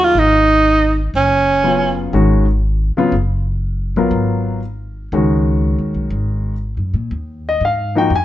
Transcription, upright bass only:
0.00 0.11 D2 medium
0.15 1.10 G#1 medium
1.14 2.09 F#1 medium
2.13 2.93 G#1 medium
2.97 muted upright bass stroke soft
3.12 3.93 F#1 medium
3.96 4.10 B1 medium
4.11 5.07 G#1 medium
5.12 5.75 C#2 medium
5.79 5.94 D#2 medium
5.95 6.10 B1 medium
6.11 6.74 G#1 medium
6.77 6.93 F#2 medium
6.94 7.10 A#2 medium
7.11 7.59 D#2 medium
7.61 8.09 G#2 medium
8.10 8.25 F2 medium

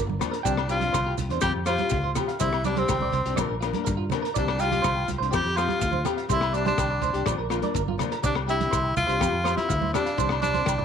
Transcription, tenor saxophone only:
0.44 0.67 D4 medium
0.70 1.15 F4 medium
1.41 1.53 G4 medium
1.66 2.12 F4 medium
2.40 2.63 E4 medium
2.66 2.80 D4 medium
2.78 3.51 C4 medium
4.37 4.62 D4 medium
4.61 5.09 F4 loud
5.34 5.58 G4 medium
5.57 6.05 F4 medium
6.32 6.54 E4 medium
6.55 6.66 D4 medium
6.67 7.35 D4 medium
8.26 8.36 D4 medium
8.50 8.94 E4 medium
8.97 9.53 F4 loud
9.57 9.91 E4 medium
9.94 10.39 D4 medium
10.42 10.84 D4 medium

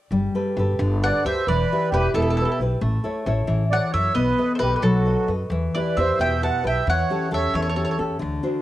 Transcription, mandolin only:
1.04 1.26 F#5 loud
1.26 1.46 E5 medium
1.48 1.90 D5 medium
1.94 2.14 B4 medium
2.15 2.21 A4 medium
2.22 2.29 A4 medium
2.30 2.36 A4 medium
2.37 2.44 A4 medium
2.45 2.51 A4 medium
2.52 2.58 A4 soft
3.73 3.93 F#5 medium
3.94 4.14 E5 medium
4.15 4.52 D#5 loud
4.55 4.75 B4 medium
4.55 4.59 C5 medium
4.76 4.83 B4 medium
4.83 5.31 A4 medium
5.74 5.98 D5 medium
5.97 6.20 E5 medium
6.21 6.43 G5 medium
6.43 6.64 A5 medium
6.67 6.89 G5 medium
6.90 7.31 F#5 loud
7.34 7.54 E5 medium
7.55 7.61 C#5 medium
7.62 7.68 C#5 medium
7.69 7.75 C#5 medium
7.76 7.83 C#5 medium
7.85 7.90 C#5 medium
7.91 7.97 C#5 medium

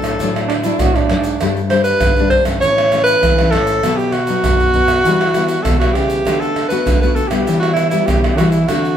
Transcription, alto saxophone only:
0.00 0.50 A4 medium
1.70 1.83 C5 loud
1.84 2.27 B4 loud
2.30 2.44 C5 medium
2.61 3.03 C#5 loud
3.04 3.52 B4 loud
3.51 3.98 A4 loud
3.96 4.14 G4 medium
4.12 5.64 F#4 loud
5.63 5.79 A4 medium
5.79 5.94 F#4 medium
5.93 6.42 G4 medium
6.40 6.68 A4 medium
6.68 6.98 B4 medium
7.01 7.17 B4 medium
7.15 7.29 A4 medium
7.28 7.59 G4 medium
7.60 7.73 F#4 medium
7.73 7.89 E4 medium
7.90 8.07 E4 medium
8.06 8.22 G4 medium
8.36 8.52 F#4 medium
8.51 8.69 E4 medium
8.68 8.96 F#4 loud

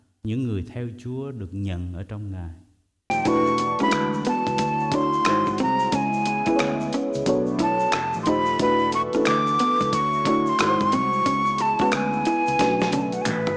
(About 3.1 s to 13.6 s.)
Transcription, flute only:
3.10 3.29 G5 medium
3.28 3.81 C#6 loud
3.82 4.24 B5 loud
4.28 4.96 A5 medium
4.95 5.60 C6 loud
5.62 5.97 A#5 medium
5.95 6.94 G#5 medium
7.63 8.18 A5 medium
8.23 8.30 C6 medium
8.29 8.61 B5 medium
8.62 8.92 B5 medium
8.95 9.02 C#6 loud
9.28 9.96 D6 loud
9.94 10.51 C#6 loud
10.49 10.96 C6 loud
10.95 11.63 C#6 loud
11.61 11.94 A5 medium
11.95 12.94 G#5 medium
12.93 13.04 A5 medium
13.02 13.15 G#5 medium
13.13 13.23 F#5 medium
13.22 13.27 G#5 medium
13.29 13.57 B4 medium

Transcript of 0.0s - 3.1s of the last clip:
những người theo Chúa được nhận ở trong Ngài.